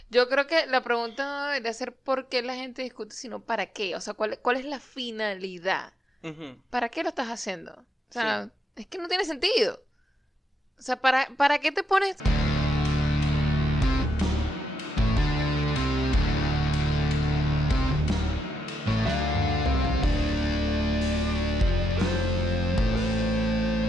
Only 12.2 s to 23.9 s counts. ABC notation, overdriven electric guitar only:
X:1
M:4/4
L:1/16
Q:"Swing" 1/4=62
K:Dm
V:1 name="Overdriven electric guitar" clef=bass
[D,,D,]6 [C,C] D,,2 z2 [A,,A,] [D,D]2 [C,C]2 | [D,,D,]6 [C,C] D,,2 z2 [A,,A,] [D,D]2 [C,C]2 | z16 |]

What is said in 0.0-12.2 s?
Yo creo que la pregunta no debería ser por qué la gente discute, sino para qué. O sea, cuál, cuál es la finalidad. ¿Para qué lo estás haciendo? O sea, es que no tiene sentido. O sea, ¿para, para qué te pones?